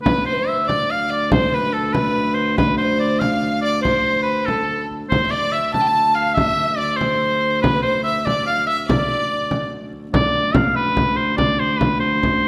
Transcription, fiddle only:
0.05 B4
0.27 C5
0.34 B4
0.40 C5
0.67 D5
0.90 F5
1.10 D5
1.31 C5
1.54 B4
1.72 A4
1.95 B4
2.58 B4
2.79 C5
3.20 F5
3.64 D5
3.83 C5
4.49 A4
5.11 C5
5.26 E5
5.32 D5
5.53 E5
5.74 A5
5.81 G5
5.87 A5
6.15 F5
6.38 E5
6.79 D5
7.01 C5
7.63 B4
7.84 C5
8.05 E5
8.27 D5
8.47 F5
8.68 E5
8.88 D5

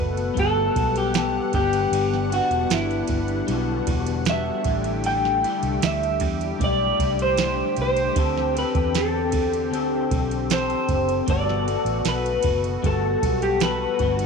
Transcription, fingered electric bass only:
Already playing: F#1
0.36 G1
0.76 B1
1.54 G1
1.92 G1
2.50 E1
2.70 G1
3.09 G1
3.48 B1
3.87 E1
4.65 A1
5.63 C2
5.82 D2
6.21 E2
6.60 B1
6.99 C2
7.78 C2
8.16 D2
8.75 E2
9.72 D2
10.11 B1
10.88 F#1
11.28 G1
11.85 A1
12.05 B1
12.44 F#1
12.84 G1
13.23 B1
14.00 G1

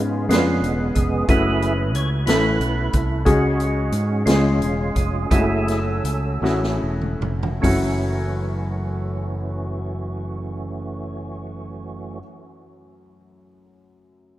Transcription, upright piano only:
Already playing: C#3 B3 C#4 F4 G#4
0.29 B3 C#4 D4 B4
0.37 F4
1.28 A3 C#4 E4 F#4
2.27 A3 C#4 E4 A4
3.25 C#3 G#3 C#4 F#4 G#4
4.26 C#3 G#3 C#4 F4 G#4
5.31 G#3 C#4 E4 F#4
5.38 A3
6.42 A3 C#4 E4 F#4
7.61 F#2 A3 C#4 E4
7.66 F#4

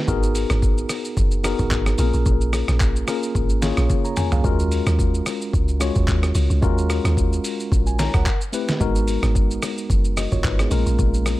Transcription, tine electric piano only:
0.07 B3 D#4 F#4 G#4 A#4
1.43 B3 D#4 F#4 G#4 A#4
1.98 A#3 C4 F4 G#4 A#4
2.05 C#4
3.06 A#3 C#4 F4 G#4 A#4
3.61 A#3 C#4 F4 G#4 C#5
4.05 C#5 A#5
4.17 G#5
4.32 G#4 F5
4.43 G#3 C#4 F4 F#4 A#4
5.80 G#3 C#4 F4 F#4 C#5
6.61 G#3 C#4 F4 F#4 A#4
7.87 G#5
7.99 C#5 A#5
8.14 A#4 F#5
8.52 A3 C4 E4 G4 B4
8.80 G#3 B3 D#4 F#4 A#4
10.17 F#4 D#5
10.32 F4 C#5
10.44 D#4 B4
10.59 B3 G#4
10.70 G#3 A#3 C#4 F4 A#4

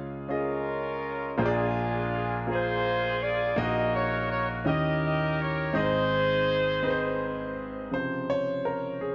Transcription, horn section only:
0.32 C#4 F4 A#4
1.42 D4 F4 G#4
2.15 G#4
2.51 F4 G#4 C5
3.23 D5
3.59 F#4 A#4 D#5
3.96 C#5
4.32 C#5
4.67 G4 A#4 D#5
5.05 D#5
5.40 C#5
5.76 D#4 G#4 C5

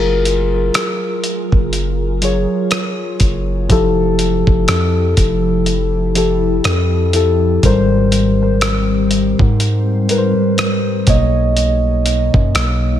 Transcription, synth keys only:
Already playing: F#3 F4 G#4 A#4
0.53 F#3 F4 G#4 A#4
2.21 F#3 F4 G#4 C#5
3.69 F3 E4 G4 A4
6.15 F3 E4 G4 A4
7.13 F3 E4 G4 A4
7.62 G#2 G3 A#4 C5
8.40 G#2 G3 A#4 C5
10.08 G#2 G3 A#4 B4
10.18 C5
11.07 B2 A#3 C#5 D#5

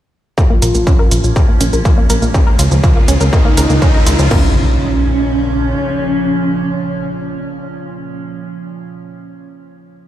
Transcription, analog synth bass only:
0.62 A#1
0.75 A#1
1.11 A#1
1.24 A#1
1.61 A#1
1.73 A#1
2.10 A#1
2.22 A#1
2.59 C#2
2.71 C#2
3.08 C#2
3.21 C#2
3.57 C#2
3.70 C#2
4.07 C#2
4.19 C#2
4.31 A#1

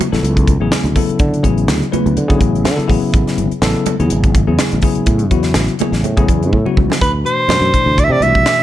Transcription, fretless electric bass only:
0.00 muted fretless electric bass stroke
0.13 A1
0.23 C#2
0.60 A1
0.84 D2
1.10 muted fretless electric bass stroke
1.20 D3
1.43 A1
1.68 D2
1.94 muted fretless electric bass stroke
2.06 D2
2.17 D3
2.40 A1
2.65 D3
2.79 muted fretless electric bass stroke
2.89 A1
3.03 muted fretless electric bass stroke
3.13 A1
3.28 muted fretless electric bass stroke
3.38 G#1
3.52 muted fretless electric bass stroke
3.62 A1
3.86 muted fretless electric bass stroke
4.00 E2
4.11 G#1
4.48 E2
4.73 A1
4.97 muted fretless electric bass stroke
5.06 A2
5.31 E2
5.55 A1
5.80 muted fretless electric bass stroke
5.92 A1
6.03 A2
6.28 E2
6.52 A2
6.66 muted fretless electric bass stroke
6.77 C#2
6.89 muted fretless electric bass stroke
7.01 D2
7.48 F#2
7.61 F#2
7.86 D2
8.10 C3
8.20 C2

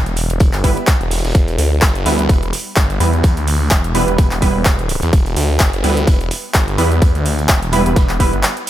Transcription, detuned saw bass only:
Already playing: E1
0.30 E1
0.54 G1
1.01 E1
1.25 E1
1.35 E1
1.59 D2
1.82 F#1
2.06 D2
2.29 E1
2.77 G1
3.00 E2
3.37 D2
3.71 E1
4.08 E1
4.32 E1
4.55 E1
5.03 E2
5.13 E1
5.37 D2
5.60 F#1
5.84 D2
6.07 E1
6.55 G1
6.78 E2
7.15 D2
7.49 E1
7.86 E1
8.10 E1
8.33 G1

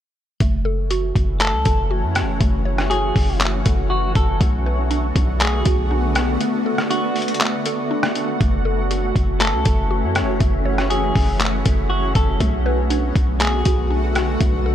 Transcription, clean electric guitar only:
1.40 A4
2.90 G#4
3.90 F#4
4.16 A4
5.41 G#4
6.90 F#4
9.40 A4
10.90 G#4
11.90 F#4
12.16 A4
13.41 G#4

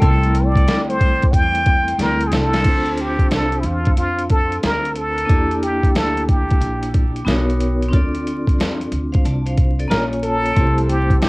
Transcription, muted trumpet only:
0.00 A4
0.45 D5
0.89 C5
1.33 G5
2.02 A#4
2.28 G#4
2.34 A4
3.01 G4
3.34 A4
3.60 E4
3.66 F4
3.98 F4
4.31 A4
4.64 A#4
4.97 A4
5.63 G4
5.97 A4
6.28 G4
9.90 A#4
10.23 A4
10.89 G4
11.22 G4

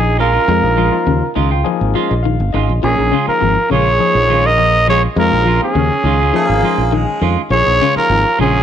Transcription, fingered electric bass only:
Already playing: A#1
0.48 F2
0.63 A#1
1.07 D#2
1.36 C#2
1.81 G#1
2.11 A#1
2.40 G1
2.54 G#1
2.69 A#1
2.84 A#1
2.99 A#1
3.28 muted fingered electric bass stroke
3.42 G#1
3.71 A#1
4.15 A#1
5.16 F2
5.32 A#1
5.75 D#2
6.04 C#2
6.49 G#1
6.64 muted fingered electric bass stroke
6.78 A#1
7.21 F2
7.50 A#1
7.67 A#1
7.96 muted fingered electric bass stroke
8.10 G#1
8.39 A#1

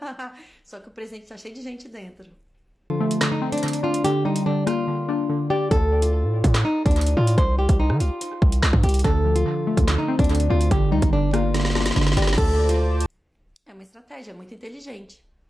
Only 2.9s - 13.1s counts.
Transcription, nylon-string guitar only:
Already playing: F4
3.31 D#4
3.52 D4
3.84 F4
4.04 G4
4.25 D#4
4.46 D4
4.67 F4
5.50 G4
5.71 A4
6.02 F4
6.65 D#4
6.86 D4
7.17 F4
7.38 C5
7.59 G4
7.80 D#4
8.00 F4
8.84 G4
9.05 A4
9.36 F4
9.98 D#4
10.19 D4
10.50 F4
10.71 G4
10.92 D#4
11.13 D4
11.34 F4
12.17 G4
12.38 A4
12.69 F4

